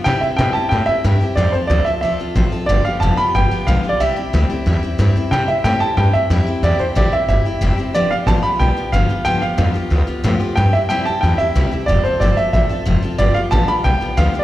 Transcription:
<<
  \new Staff \with { instrumentName = "Upright piano" } { \time 4/4 \key c \major \tempo 4 = 183 g''8 e''8 g''8 a''8 g''8 e''4 r8 | d''8 c''8 d''8 e''8 e''4. r8 | d''8 f''8 a''8 b''8 g''4 \tuplet 3/2 { f''4 d''8 } | e''2. r4 |
g''8 e''8 g''8 a''8 g''8 e''4 r8 | d''8 c''8 d''8 e''8 e''4. r8 | d''8 f''8 a''8 b''8 g''4 f''4 | g''8 f''8 f''2 r4 |
g''8 e''8 g''8 a''8 g''8 e''4 r8 | d''8 c''8 d''8 e''8 e''4. r8 | d''8 f''8 a''8 b''8 g''4 \tuplet 3/2 { f''4 d''8 } | }
  \new Staff \with { instrumentName = "Steel-string acoustic guitar" } { \time 4/4 \key c \major <c g c' e' g'>8 <c' e' g'>8 <c g c' e' g'>8 <c' e' g'>8 <g c' e' g'>8 <c' e' g'>8 <c g c' e' g'>8 <c' e' g'>8 | <f c' f' a'>8 <c' f' a'>8 <f c' f' a'>8 <c' f' a'>8 <f c' f' a'>8 <c' f' a'>8 <f c' f' a'>8 <c' f' a'>8 | <g, d f b f' g'>8 <f b f' g'>8 <g, d f b f' g'>8 <f b f' g'>8 <f b f' g'>8 <f b f' g'>8 <g, d f b f' g'>8 <f b f' g'>8 | <c g c' e' g'>8 <c' e' g'>8 <c g c' e' g'>8 <c' e' g'>8 <g c' e' g'>8 <c' e' g'>8 <c g c' e' g'>8 <c' e' g'>8 |
<c g c' e' g'>8 <c' e' g'>8 <c g c' e' g'>8 <c' e' g'>8 <g c' e' g'>8 <c' e' g'>8 <c g c' e' g'>8 <c' e' g'>8 | <c g c' e' g'>8 <c' e' g'>8 <c g c' e' g'>8 <c' e' g'>8 <g c' e' g'>8 <c' e' g'>8 <c g c' e' g'>8 <c' e' g'>8 | <g, d f b f' g'>8 <f b f' g'>8 <g, d f b f' g'>8 <f b f' g'>8 <f b f' g'>8 <f b f' g'>8 <g, d f b f' g'>8 <f b f' g'>8 | <g, d f b f' g'>8 <f b f' g'>8 <g, d f b f' g'>8 <f b f' g'>8 <f b f' g'>8 <f b f' g'>8 <g, d f b f' g'>8 <f b f' g'>8 |
<c g c' e' g'>8 <c' e' g'>8 <c g c' e' g'>8 <c' e' g'>8 <g c' e' g'>8 <c' e' g'>8 <c g c' e' g'>8 <c' e' g'>8 | <f c' f' a'>8 <c' f' a'>8 <f c' f' a'>8 <c' f' a'>8 <f c' f' a'>8 <c' f' a'>8 <f c' f' a'>8 <c' f' a'>8 | <g, d f b f' g'>8 <f b f' g'>8 <g, d f b f' g'>8 <f b f' g'>8 <f b f' g'>8 <f b f' g'>8 <g, d f b f' g'>8 <f b f' g'>8 | }
  \new Staff \with { instrumentName = "Upright bass" } { \clef bass \time 4/4 \key c \major c8 r8 b,8 r8 a,8 r8 g,8 r8 | f,8 r8 d,8 r8 c,8 r8 a,,8 r8 | g,,8 r8 f,,8 r8 g,,8 r8 b,,8 r8 | c,8 r8 d,8 r8 e,8 r8 g,8 r8 |
c8 r8 a,8 r8 g,8 r8 f,8 r8 | e,8 r8 a,,8 r8 g,,8 r8 f,,8 r8 | g,,8 r8 a,,8 r8 b,,8 r8 g,,8 r8 | g,8 r8 f,8 r8 d,8 r8 a,8 r8 |
g,8 r8 f,8 r8 e,8 r8 c,8 r8 | f,,8 r8 g,,8 r8 a,,8 r8 f,,8 r8 | g,,8 r8 a,,8 r8 b,,8 r8 d,8 r8 | }
>>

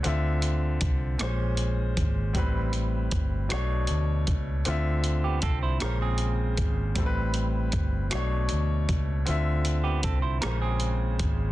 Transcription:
<<
  \new Staff \with { instrumentName = "Clean electric guitar" } { \time 6/8 \key d \dorian \tempo 4. = 52 r2. | r2. | r8. <b g'>16 <c' a'>16 <e' c''>16 <des' bes'>16 <c' aes'>4~ <c' aes'>16 | r2. |
r8. <b g'>16 <c' a'>16 <e' c''>16 <des' bes'>16 <c' aes'>4~ <c' aes'>16 | }
  \new Staff \with { instrumentName = "Grand piano" } { \time 6/8 \key d \dorian <d c' f' e''>4. <bes, aes des' c''>4. | <a, g c' b'>4. <b, a d' cis''>4. | <d c' f' e''>4. <bes, des aes c''>4. | <a, g c' a' b'>4. <b, a d' cis''>4. |
<d c' f' e''>4. <bes, des aes c''>4. | }
  \new Staff \with { instrumentName = "Fingered electric bass" } { \clef bass \time 6/8 \key d \dorian d,4 c,8 bes,,4 aes,,8 | a,,4 g,,8 b,,8 d,8 cis,8 | d,4 c,8 bes,,4 aes,,8 | a,,4 g,,8 b,,8 d,8 cis,8 |
d,4 c,8 bes,,4 aes,,8 | }
  \new DrumStaff \with { instrumentName = "Drums" } \drummode { \time 6/8 hh8 hh8 <hh bd>8 <hh ss>8 hh8 <hh bd>8 | <hh bd>8 hh8 <hh bd>8 <hh ss>8 hh8 <hh bd>8 | hh8 hh8 <hh bd>8 <hh ss>8 hh8 <hh bd>8 | <hh bd>8 hh8 <hh bd>8 <hh ss>8 hh8 <hh bd>8 |
hh8 hh8 <hh bd>8 <hh ss>8 hh8 <hh bd>8 | }
>>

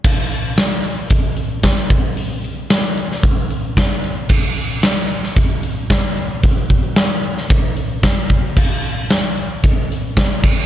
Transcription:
\new DrumStaff \with { instrumentName = "Drums" } \drummode { \time 4/4 \tempo 4 = 113 <cymc bd>8 hho8 <hho sn>8 hho8 <hho bd>8 hho8 <hho bd sn>8 <hho bd>8 | hho8 hho8 <hho sn>8 hho16 sn16 <hho bd>8 hho8 <hho bd sn>8 hho8 | <cymc bd>8 hho8 <hho sn>8 hho16 sn16 <hho bd>8 hho8 <hho bd sn>8 hho8 | <hho bd>8 <hho bd>8 <hho sn>8 hho16 sn16 <hho bd>8 hho8 <hho bd sn>8 <hho bd>8 |
<cymc bd>8 hho8 <hho sn>8 hho8 <hho bd>8 hho8 <hho bd sn>8 <cymc bd>8 | }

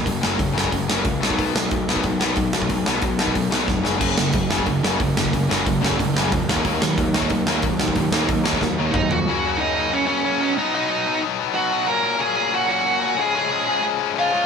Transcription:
<<
  \new Staff \with { instrumentName = "Lead electric guitar" } { \time 4/4 \key fis \major \tempo 4 = 183 r1 | r1 | r1 | r1 |
r1 | r1 | r2. <dis' dis''>8 <fis' fis''>8~ | <fis' fis''>4 <dis' dis''>4 <cis' cis''>8 <cis' cis''>4. |
<dis' dis''>8 <dis' dis''>4. r4 <fis' fis''>4 | <ais' ais''>4 <gis' gis''>4 <fis' fis''>8 <fis' fis''>4. | <gis' gis''>8 <gis' gis''>4. r4 <eis' eis''>4 | }
  \new Staff \with { instrumentName = "Distorted electric guitar" } { \clef bass \time 4/4 \key fis \major <fis, cis>8 <fis, cis fis>8 <fis, cis>8 <fis, cis fis>8 <fis, cis>8 <fis, cis fis>8 <fis, cis>8 <b, fis b>8 | <b, fis b>8 <b, fis>8 <b, fis>8 <b, fis b>8 <b, fis>8 <b, fis b>8 <b, fis>8 <b, fis>8 | <b, fis>8 <b, fis b>8 <b, fis>8 <b, fis b>8 <b, fis>8 <b, fis b>8 <b, fis>8 <fis, cis fis>8 | <fis, cis fis>8 <fis, cis>8 <fis, cis>8 <fis, cis fis>8 <fis, cis>8 <fis, cis fis>8 <fis, cis>8 <fis, cis>8 |
<fis, cis>8 <fis, cis fis>8 <fis, cis>8 <fis, cis fis>8 <fis, cis>8 <fis, cis fis>8 <fis, cis>8 <dis fis ais>8 | <dis fis ais>8 <dis fis>8 <dis fis>8 <dis fis ais>8 <dis fis>8 <dis fis ais>8 <dis fis>8 <dis fis>8 | <dis fis>8 <dis fis ais>8 <dis fis>8 <dis fis ais>8 <dis fis>8 <dis fis ais>8 <dis fis>8 <dis fis>8 | <fis, cis fis ais cis'>8 <fis, cis fis ais cis'>8 <fis, cis fis ais cis'>8 <fis, cis fis ais cis'>8 <fis, cis fis ais cis'>8 <fis, cis fis ais cis'>8 <fis, cis fis ais cis'>8 <b, fis b dis'>8 |
<b, fis b dis'>8 <b, fis b dis'>8 <b, fis b dis'>8 <b, fis b dis'>8 <b, fis b dis'>8 <b, fis b dis'>8 <b, fis b dis'>8 <b, fis b dis'>8 | <ais, fis ais cis'>8 <ais, fis ais cis'>8 <ais, fis ais cis'>8 <ais, fis ais cis'>8 <ais, fis ais cis'>8 <ais, fis ais cis'>8 <ais, fis ais cis'>8 <ais, fis ais cis'>8 | <cis eis gis cis'>8 <cis eis gis cis'>8 <cis eis gis cis'>8 <cis eis gis cis'>8 <cis eis gis cis'>8 <cis eis gis cis'>8 <cis eis gis cis'>8 <cis eis gis cis'>8 | }
  \new Staff \with { instrumentName = "Distorted electric guitar" } { \clef bass \time 4/4 \key fis \major r1 | r1 | r1 | <fis, cis fis>8 <fis, cis>8 <fis, cis>8 <fis, cis fis>8 <fis, cis>8 <fis, cis fis>8 <fis, cis>8 <fis, cis>8 |
<fis, cis>8 <fis, cis fis>8 <fis, cis>8 <fis, cis fis>8 <fis, cis>8 <fis, cis fis>8 <fis, cis>8 <dis ais dis'>8 | <dis ais dis'>8 <dis ais>8 <dis ais>8 <dis ais dis'>8 <dis ais>8 <dis ais dis'>8 <dis ais>8 <dis ais>8 | <dis ais>8 <dis ais dis'>8 <dis ais>8 <dis ais dis'>8 <dis ais>8 <dis ais dis'>8 <dis ais>8 <dis ais>8 | r1 |
r1 | r1 | r1 | }
  \new Staff \with { instrumentName = "Picked electric bass" } { \clef bass \time 4/4 \key fis \major fis,,8 fis,,8 fis,,8 fis,,8 fis,,8 fis,,8 cis,8 b,,8 | b,,8 b,,8 b,,8 b,,8 b,,8 b,,8 b,,8 b,,8 | b,,8 b,,8 b,,8 b,,8 b,,8 b,,8 eis,,8 fis,,8 | fis,,8 fis,,8 fis,,8 fis,,8 fis,,8 fis,,8 fis,,8 fis,,8 |
fis,,8 fis,,8 fis,,8 fis,,8 fis,,8 fis,,8 eis,8 dis,8 | dis,8 dis,8 dis,8 dis,8 dis,8 dis,8 dis,8 dis,8 | dis,8 dis,8 dis,8 dis,8 dis,8 dis,8 dis,8 eis,8 | r1 |
r1 | r1 | r1 | }
  \new DrumStaff \with { instrumentName = "Drums" } \drummode { \time 4/4 <hho bd>8 sn8 <hho bd>8 sn16 bd16 <hho bd>8 sn8 <hho bd>8 sn16 bd16 | <hho bd>8 sn8 <hho bd>8 sn16 bd16 <hho bd>8 sn8 <hho bd>8 sn16 bd16 | <hho bd>8 sn8 <hho bd>8 sn16 bd16 <hho bd>8 sn8 <bd sn>8 sn8 | <cymc bd>8 sn8 <hho bd>8 sn16 bd16 <hho bd>8 sn8 <hho bd>8 sn16 bd16 |
<hho bd>8 sn8 <hho bd>8 sn16 bd16 <hho bd>8 sn8 <hho bd>8 sn16 bd16 | <hho bd>8 sn8 <hho bd>8 sn16 bd16 <hho bd>8 sn8 <hho bd>8 sn16 bd16 | <hho bd>8 sn8 <hho bd>8 sn16 bd16 <bd sn>4 <bd toml>8 tomfh8 | r4 r4 r4 r4 |
r4 r4 r4 r4 | r4 r4 r4 r4 | r4 r4 r4 r4 | }
>>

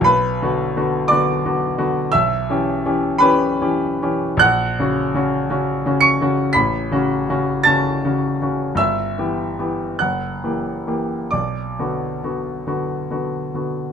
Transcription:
<<
  \new Staff \with { instrumentName = "Grand piano" } { \time 4/4 \key b \minor \tempo 4 = 53 <b' b''>4 <d'' d'''>4 <e'' e'''>4 <b' b''>4 | <fis'' fis'''>4. <cis''' cis''''>8 <b'' b'''>4 <a'' a'''>4 | <e'' e'''>4 <fis'' fis'''>4 <d'' d'''>4. r8 | }
  \new Staff \with { instrumentName = "Grand piano" } { \time 4/4 \key b \minor \tuplet 3/2 { b,,8 <d b fis'>8 <d b fis'>8 <d b fis'>8 <d b fis'>8 <d b fis'>8 b,,8 <e cis' g'>8 <e cis' g'>8 <e cis' g'>8 <e cis' g'>8 <e cis' g'>8 } | \tuplet 3/2 { ais,,8 <cis cis' fis'>8 <cis cis' fis'>8 <cis cis' fis'>8 <cis cis' fis'>8 <cis cis' fis'>8 a,,8 <cis cis' fis'>8 <cis cis' fis'>8 <cis cis' fis'>8 <cis cis' fis'>8 <cis cis' fis'>8 } | \tuplet 3/2 { g,,8 <e b g'>8 <e b g'>8 fis,,8 <e ais g'>8 <e ais g'>8 b,,8 <d b fis'>8 <d b fis'>8 <d b fis'>8 <d b fis'>8 <d b fis'>8 } | }
>>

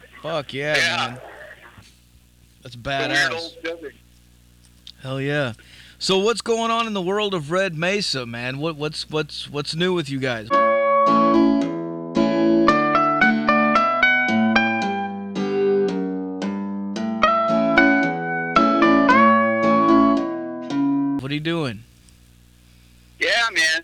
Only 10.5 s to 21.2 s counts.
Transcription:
<<
  \new Staff \with { instrumentName = "Clean electric guitar" } { \time 4/4 \key a \mixolydian \tempo 4 = 112 cis''4. r2 r8 | d''8 e''8 fis''8 d''8 e''8 fis''4 g''8~ | g''8 r2. r8 | r8 e''4 fis''4. e''8 d''8 |
cis''2 r2 | }
  \new Staff \with { instrumentName = "Steel-string acoustic guitar" } { \time 4/4 \key a \mixolydian << { r4 <e a cis' e'>8 <cis' e'>8 r4 <e a cis' e'>4 | r4 <d a d' fis'>4 r2 | r4 <d g b g'>4 r2 | r4 <e a cis' e'>8 <cis' e'>8 r4 <e a cis' e'>8 <cis' e'>8 |
r4 <e a cis' e'>8 <cis' e'>8 r2 | } \\ { a,2 e,2 | d2 b,4 a,4 | g,2 fis,4 g,4 | a,2 e,2 |
a,2 b,4 cis4 | } >> }
>>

